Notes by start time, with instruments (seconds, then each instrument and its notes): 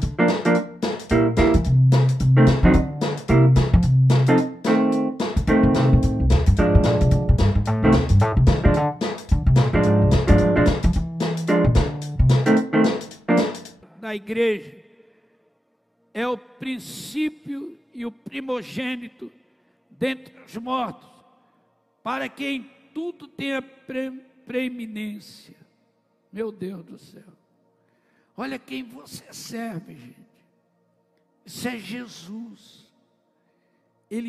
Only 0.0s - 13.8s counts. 0.01 upright bass D3, closed hi-hat
0.19 hollow-body jazz guitar F3 A#3 D4
0.28 snare, closed hi-hat
0.45 hollow-body jazz guitar F3 A#3 D4, closed hi-hat
0.55 closed hi-hat
0.82 snare, closed hi-hat
0.99 closed hi-hat
1.09 upright bass A#2, hollow-body jazz guitar G3 A#3 E4, closed hi-hat
1.36 upright bass D3, hollow-body jazz guitar G3 A#3 E4, snare, closed hi-hat
1.54 upright bass E3, closed hi-hat
1.64 upright bass C3, closed hi-hat
1.92 snare, closed hi-hat
2.09 closed hi-hat
2.20 upright bass C3, closed hi-hat
2.37 hollow-body jazz guitar D#3 A3 C4
2.47 upright bass D#3, snare, closed hi-hat
2.63 hollow-body jazz guitar D3 F#3 C4 D#4, upright bass F3
2.73 upright bass D3, closed hi-hat
3.01 snare, closed hi-hat
3.17 closed hi-hat
3.28 upright bass C3, hollow-body jazz guitar G3 A#3 E4, closed hi-hat
3.56 upright bass E3, snare, closed hi-hat
3.73 upright bass F3
3.82 upright bass C3, closed hi-hat
4.09 snare, closed hi-hat
4.26 hollow-body jazz guitar F3 C4 D#4 A4, closed hi-hat
4.37 closed hi-hat
4.64 hollow-body jazz guitar D#3 A3 C4, snare, closed hi-hat
4.92 closed hi-hat
5.19 snare, closed hi-hat
5.36 upright bass D3, closed hi-hat
5.47 upright bass D#3, hollow-body jazz guitar D#3 A3 C4, closed hi-hat
5.63 upright bass D3
5.74 upright bass C3, snare, closed hi-hat
5.93 upright bass A#2
6.02 upright bass A2, closed hi-hat
6.20 upright bass C2
6.30 upright bass D#2, snare, closed hi-hat
6.46 upright bass G2, closed hi-hat
6.56 upright bass G#2, hollow-body jazz guitar F3 G#3 D4, closed hi-hat
6.75 upright bass A2
6.83 upright bass A#2, snare, closed hi-hat
7.01 upright bass C3, closed hi-hat
7.11 upright bass D3, closed hi-hat
7.29 upright bass A#2
7.38 upright bass G2, snare, closed hi-hat
7.55 upright bass G#2
7.65 upright bass A2, closed hi-hat
7.83 upright bass C2, hollow-body jazz guitar D#3 A3 C4
7.92 upright bass D#2, snare, closed hi-hat
8.09 upright bass G2, closed hi-hat
8.20 upright bass A2, closed hi-hat
8.37 upright bass C3
8.46 upright bass D#3, snare, closed hi-hat
8.64 upright bass C#3, hollow-body jazz guitar F3 G#3 D4
8.74 upright bass D3, closed hi-hat
9.01 snare, closed hi-hat
9.18 closed hi-hat
9.29 upright bass D3, closed hi-hat
9.46 upright bass C3
9.56 upright bass A#2, snare, closed hi-hat
9.73 upright bass A2, hollow-body jazz guitar F3 G#3 D4
9.83 upright bass G#2, closed hi-hat
10.02 upright bass C2
10.11 upright bass F2, snare, closed hi-hat
10.27 upright bass G#2, hollow-body jazz guitar F3 G#3 D4, closed hi-hat
10.38 upright bass G2, closed hi-hat
10.56 upright bass A#2, hollow-body jazz guitar F3 G#3 D4
10.66 upright bass D3, snare, closed hi-hat
10.83 upright bass F3, closed hi-hat
10.93 upright bass E3, closed hi-hat
11.20 snare, closed hi-hat
11.37 closed hi-hat
11.47 hollow-body jazz guitar F3 G#3 D4, closed hi-hat
11.64 upright bass A#2
11.75 upright bass D3, snare, closed hi-hat
12.01 closed hi-hat
12.19 upright bass C3
12.29 snare, closed hi-hat
12.46 hollow-body jazz guitar D#3 A3 C4, closed hi-hat
12.56 closed hi-hat
12.73 hollow-body jazz guitar D#3 A3 C4
12.84 snare, closed hi-hat
13.01 closed hi-hat
13.11 closed hi-hat
13.29 hollow-body jazz guitar F3 A#3 D4
13.37 snare, closed hi-hat
13.54 closed hi-hat
13.65 closed hi-hat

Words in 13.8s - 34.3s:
da igreja, é o princípio e o primogênito dentre os mortos, para que em tudo tenha pre, preeminência. Meu Deus do céu. Olha quem você serve, gente. Isso é Jesus. Ele